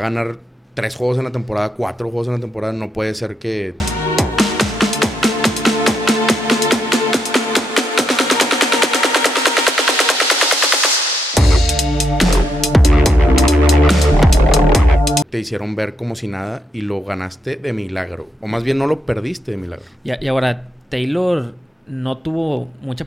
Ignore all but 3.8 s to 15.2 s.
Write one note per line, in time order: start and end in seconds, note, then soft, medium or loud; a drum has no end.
3.80 4.59 D#2 medium
3.80 4.59 D#3 medium
3.80 4.59 F#4 medium
3.80 4.57 A#4 medium
3.87 closed hi-hat medium
4.18 kick loud
4.18 closed hi-hat medium
4.40 snare medium
4.40 closed hi-hat medium
4.61 7.95 D2 medium
4.61 7.95 D3 medium
4.61 7.95 F4 medium
4.61 7.95 A4 medium
4.61 kick loud
4.61 snare medium
4.61 closed hi-hat medium
4.61 riser medium
4.82 snare medium
4.93 closed hi-hat medium
5.03 kick medium
5.03 snare medium
5.03 closed hi-hat medium
5.24 snare medium
5.24 closed hi-hat medium
5.45 kick loud
5.45 snare medium
5.45 closed hi-hat medium
5.56 closed hi-hat medium
5.66 snare medium
5.87 kick loud
5.87 snare medium
5.87 closed hi-hat medium
6.09 snare medium
6.09 closed hi-hat medium
6.30 kick loud
6.30 snare medium
6.30 closed hi-hat medium
6.51 snare medium
6.62 closed hi-hat medium
6.72 kick loud
6.72 snare medium
6.72 closed hi-hat medium
6.93 snare medium
6.93 closed hi-hat medium
7.14 kick loud
7.14 snare medium
7.14 closed hi-hat medium
7.25 closed hi-hat medium
7.35 snare medium
7.56 kick loud
7.56 snare medium
7.56 closed hi-hat medium
7.78 snare medium
7.78 closed hi-hat soft
7.99 9.66 A#2 medium
7.99 9.66 F3 medium
7.99 9.66 D4 medium
7.99 10.92 A#4 medium
7.99 kick loud
7.99 snare medium
7.99 closed hi-hat medium
8.10 snare medium
8.20 snare medium
8.31 snare medium
8.31 closed hi-hat medium
8.41 kick loud
8.41 snare medium
8.41 closed hi-hat medium
8.52 snare medium
8.62 snare loud
8.62 closed hi-hat soft
8.73 snare medium
8.83 kick loud
8.83 snare loud
8.83 closed hi-hat medium
8.94 snare medium
8.94 closed hi-hat medium
9.04 snare loud
9.16 snare medium
9.25 kick loud
9.25 snare loud
9.25 closed hi-hat medium
9.37 snare medium
9.47 snare loud
9.47 closed hi-hat medium
9.58 snare medium
9.68 10.93 D#2 medium
9.68 10.93 D#3 medium
9.68 10.93 F#4 medium
9.68 kick loud
9.68 snare loud
9.68 closed hi-hat medium
9.79 snare medium
9.89 snare loud
10.00 snare medium
10.00 closed hi-hat medium
10.10 kick loud
10.10 snare loud
10.10 closed hi-hat medium
10.21 snare medium
10.31 snare loud
10.31 closed hi-hat medium
10.42 snare loud
10.52 kick loud
10.52 snare loud
10.52 closed hi-hat medium
10.63 snare loud
10.63 closed hi-hat medium
10.73 snare loud
10.85 snare medium
11.37 11.56 D2 medium
11.37 15.22 D3 medium
11.37 15.22 D4 medium
11.37 15.22 A4 medium
11.37 15.22 F5 medium
11.37 kick loud
11.37 closed hi-hat medium
11.37 crash loud
11.37 sub drop medium
11.69 closed hi-hat medium
11.79 closed hi-hat medium
12.00 closed hi-hat medium
12.21 12.41 F1 medium
12.21 snare loud
12.21 closed hi-hat medium
12.33 closed hi-hat medium
12.64 closed hi-hat medium
12.75 kick loud
12.85 13.04 D2 loud
12.85 closed hi-hat medium
13.06 13.25 D2 loud
13.06 kick loud
13.06 closed hi-hat medium
13.27 13.46 C2 loud
13.38 closed hi-hat medium
13.48 14.10 D2 loud
13.48 closed hi-hat medium
13.69 closed hi-hat medium
13.90 snare loud
13.90 closed hi-hat medium
14.02 closed hi-hat medium
14.11 14.42 D#1 loud
14.23 kick loud
14.33 closed hi-hat medium
14.44 14.73 D#1 loud
14.54 closed hi-hat medium
14.75 14.94 D2 loud
14.75 kick loud
14.75 closed hi-hat medium
15.07 closed hi-hat medium
15.17 closed hi-hat medium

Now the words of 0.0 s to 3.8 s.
a ganar tres juegos en la temporada, cuatro juegos en la temporada. No puede ser que